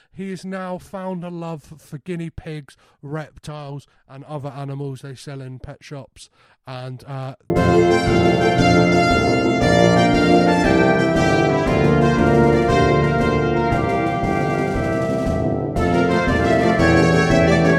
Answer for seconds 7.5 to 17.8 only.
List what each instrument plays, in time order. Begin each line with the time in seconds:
Already playing: euphonium F4
7.55 tuba F2, trombone section F3 A3, woodwind section A4 F5, trumpet section C5, concert bass drum, snare, crash
7.72 french horn section A3 F4 A4, snare
7.89 french horn section A3 F4 A4, trumpet section G5, snare
8.07 tuba C2, trumpet section F5, concert bass drum, snare
8.23 french horn section A3 F4 A4
8.40 french horn section A3 F4 A4, trumpet section G5
8.57 tuba F2, euphonium D4, trumpet section F5, concert bass drum, snare
8.74 french horn section A3 D#4 F4
8.91 french horn section A3 D#4 F4, trumpet section F5, snare
9.09 tuba C2, euphonium C4, concert bass drum, snare
9.26 french horn section A3 D#4 F4
9.43 french horn section A3 D#4 F4
9.60 tuba A#1, trombone section F3 A#3, euphonium D4, woodwind section A#4 F5, trumpet section D5, concert bass drum, snare
9.78 french horn section A#3 D4 F4, snare
9.95 french horn section A#3 D4 F4, trumpet section G5, snare
10.12 tuba F2, trumpet section F5, concert bass drum, snare
10.29 french horn section A#3 D4 F4
10.47 french horn section A#3 D4 F4, trumpet section A5
10.63 tuba C2, trombone section E3 G3, euphonium E4, woodwind section G4 E5, trumpet section G5, concert bass drum, snare
10.81 french horn section G3 C4 E4
10.98 french horn section G3 C4 E4, trumpet section G5, snare
11.14 tuba G1, euphonium E4, trumpet section G4, concert bass drum, snare
11.32 french horn section G3 C4 E4
11.49 french horn section G3 C4 E4, trumpet section E4
11.65 tuba D2, trombone section F3 A#3, euphonium D4, trumpet section F4, woodwind section A#4 F5, concert bass drum, snare, crash
11.83 french horn section A#3 F4, snare
12.00 french horn section A#3 F4, trumpet section C5, snare
12.16 tuba D2, euphonium F4, trumpet section A#4, concert bass drum, snare
12.35 french horn section A#3 F4
12.50 french horn section A#3 F4, trumpet section D5
12.68 tuba D2, euphonium G4, trumpet section C5, concert bass drum, snare
12.85 french horn section A#3 F4
13.03 french horn section A#3 F4, trumpet section A#4, snare
13.19 tuba D2, euphonium F4, trumpet section C5, concert bass drum, snare
13.37 french horn section A#3 F4
13.53 french horn section A#3 F4, trumpet section A#4
13.69 tuba C2, trombone section E3 G3, euphonium E4, trumpet section G4, woodwind section G4, concert bass drum, snare
13.87 french horn section G3 C4 E4, snare
14.04 french horn section G3 C4 E4, snare
14.22 tuba G1, concert bass drum, snare
14.39 french horn section G3 C4 E4
14.56 french horn section G3 C4 E4
14.74 tuba C2, woodwind section E5, concert bass drum, snare
14.91 french horn section G3 C4 E4
15.08 french horn section G3 C4 E4
15.25 tuba G1, concert bass drum, snare
15.42 french horn section G3 C4 E4
15.59 french horn section G3 C4 E4
15.75 tuba F2, euphonium C4, woodwind section A4 F5, flute section A4, trumpet section A4, concert bass drum, snare, crash
15.92 french horn section A3 C4 F4, trumpet section A#4, flute section A#4, snare
16.09 trombone section F3 A3, french horn section A3 C4 F4, flute section C5, trumpet section C5, snare
16.26 tuba C2, euphonium A3, flute section D5, trumpet section D5, concert bass drum, snare
16.43 french horn section A3 C4 F4, trumpet section E5, flute section E5
16.60 trombone section F3 A3, french horn section A3 C4 F4, flute section D5, trumpet section D5
16.77 tuba E2, euphonium E4, trumpet section C#5, flute section C#5, woodwind section G5, concert bass drum, snare
16.95 french horn section A3 C#4 G4, trumpet section C#5, flute section C#5
17.12 trombone section G3 A3, french horn section A3 C#4 G4, trumpet section C#5, flute section C#5, snare
17.29 tuba E2, euphonium C#4, flute section E5, trumpet section E5, concert bass drum, snare
17.46 french horn section A3 C#4 G4, flute section D5, trumpet section D5
17.63 trombone section G3 A3, french horn section A3 C#4 G4, flute section C#5, trumpet section C#5, snare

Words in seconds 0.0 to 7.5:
He has now found a love for guinea pigs, reptiles, and other animals they sell in pet shops, and uh,